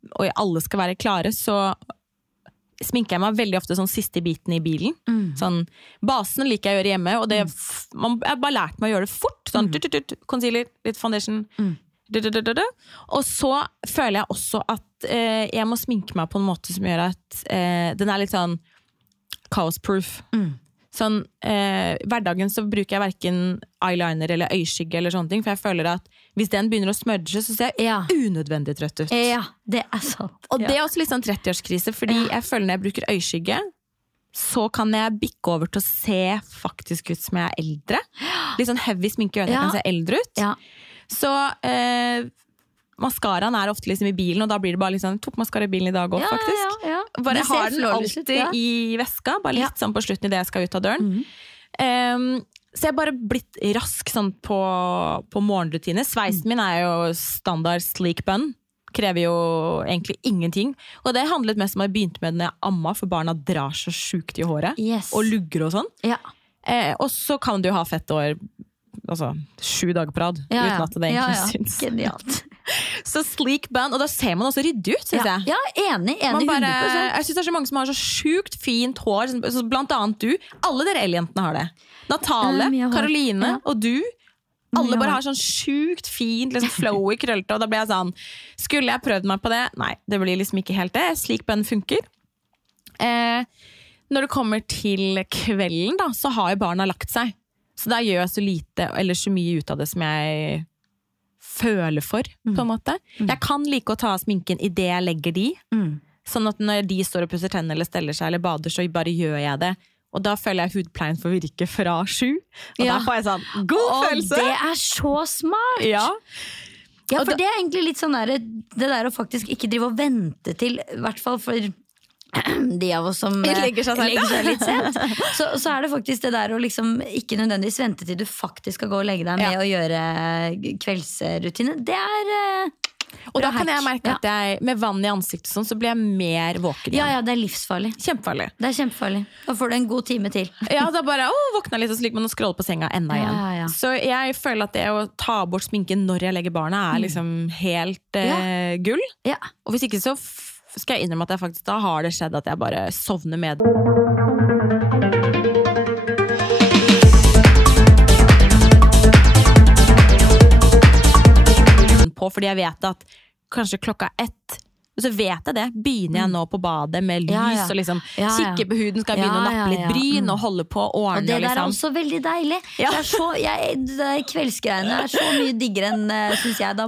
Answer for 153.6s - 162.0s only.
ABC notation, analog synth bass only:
X:1
M:4/4
L:1/16
Q:1/4=142
K:Gdor
V:1 name="Analog synth bass" clef=bass
z16 | z16 | z A,,, A,,, A,,, z A,,, A,,, A,,, z A,,, A,,, A,,, z G,,, B,,, B,,, | z A,,, A,,, A,,, z A,,, A,, A,,, z A,,, A,,, A,,, z A,,, A,,, A,,, |
z B,,, B,,, B,,, z B,,, B,,, B,,, z B,,, B,,, B,,, z F,,, C,, C,, |]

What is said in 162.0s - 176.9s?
den på, fordi jeg vet at kanskje klokka ett så vet jeg det. Begynner jeg nå på badet med lys Ja, ja. og liksom Ja, kikke på huden, skal jeg begynne å Ja, ja, nappe litt bryn Mm. og holde på å ordne Og det der er liksom. også veldig deilig. Ja. Det er så, jeg, det kveldsgreiene er så mye diggere enn, uh, syns jeg, da